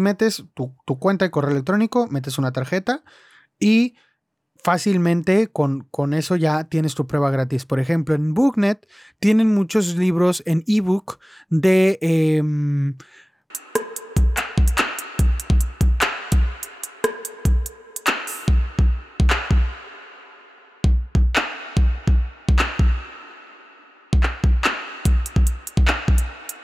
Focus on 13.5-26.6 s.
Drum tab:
HH |x-x-x-x-x--xx-x-|x-x-x-x-x--x--x-|x-x-x-x-x--xx-o-|----------------|
CP |--------x---x---|--------x-------|------------x---|--------x-------|
SD |--r-------------|----------------|--r-------------|----------------|
BD |------o---o-----|o--o--o----o----|------o---------|o--o---o--o-----|

HH |----------------|----------------|----------------|x-x-x-x----x--x-|
CP |------------x---|--------x-------|--------x---x---|--------x-------|
SD |----------------|----------------|----------------|----------------|
BD |-------o--o-----|o--o---o--o-----|-------o--o-----|o--o---o--o-----|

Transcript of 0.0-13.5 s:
metes tu, cuenta de correo electrónico, metes una tarjeta y fácilmente con, con, eso ya tienes tu prueba gratis. Por ejemplo, en Booknet tienen muchos libros en ebook de em,